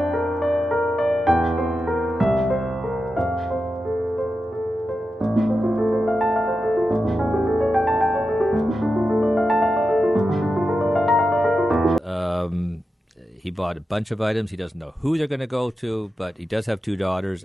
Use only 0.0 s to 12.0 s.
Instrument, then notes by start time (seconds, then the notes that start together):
grand piano
Already playing: F2 D4 D5 G5
0.13 A#4
0.42 D5
0.71 A#4
0.98 D5
1.27 E2 G5
1.58 C4 C5
1.87 A#4
2.20 C2 E5
2.50 C4 C5
2.84 A#4
3.17 F2 F5
3.50 C4 C5
3.85 A4
4.18 C5
4.52 A4
4.89 C5
5.20 A1
5.36 A2
5.49 C4
5.63 F4
5.78 A4
5.93 C5
6.08 F5
6.21 A5
6.36 F5
6.47 C5
6.63 A4
6.77 F4
6.90 A1
7.04 E2
7.19 C#4
7.33 G4
7.47 A4
7.60 C#5
7.74 G5
7.87 A5
8.01 G5
8.15 C#5
8.29 A4
8.40 G4
8.52 D2
8.68 A2
8.82 D4
8.96 F4
9.09 A4
9.23 D5
9.37 F5
9.50 A5
9.62 F5
9.77 D5
9.89 A4
10.03 F4
10.15 G2
10.29 D3
10.42 D4
10.56 F4
10.69 A#4
10.81 D5
10.95 F5
11.08 A#5
11.19 F5
11.32 D5
11.44 A#4
11.58 F4
11.70 E2
11.85 E3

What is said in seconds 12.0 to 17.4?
Um, Uh, he bought a bunch of items. He doesn't know who they're going to go to, but he does have two daughters,